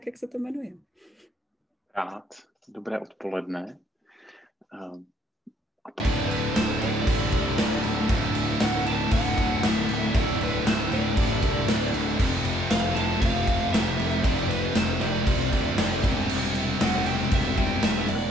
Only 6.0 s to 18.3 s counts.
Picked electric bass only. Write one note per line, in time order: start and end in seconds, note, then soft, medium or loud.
6.05 6.49 D1 medium
6.56 6.78 D1 medium
6.81 7.04 D1 medium
7.07 7.29 A1 medium
7.32 7.55 C2 medium
7.59 7.81 D1 medium
7.85 8.07 D1 loud
8.10 8.54 D1 loud
8.61 9.06 D1 medium
9.12 9.56 D1 loud
9.63 9.85 D1 medium
9.89 10.11 D1 medium
10.15 10.59 D1 loud
10.65 10.88 D1 medium
10.91 11.13 D1 medium
11.17 11.39 A1 loud
11.43 11.65 C2 loud
11.69 11.91 D1 medium
11.94 12.16 D1 medium
12.19 12.64 F1 loud
12.71 13.15 F1 medium
13.21 13.66 F1 medium
13.73 13.95 F1 medium
13.98 14.21 F1 medium
14.24 14.69 F1 medium
14.75 14.98 F1 medium
15.01 15.23 F1 medium
15.27 15.49 C2 loud
15.52 15.75 D2 loud
15.79 16.01 F1 medium
16.03 16.26 E1 medium
16.30 16.74 E1 loud
16.81 17.25 E1 medium
17.32 17.76 E1 loud
17.83 18.06 E1 medium
18.09 18.30 E1 loud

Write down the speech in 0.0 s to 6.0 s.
jak se to jmenuje. Rád. Dobré odpoledne. A,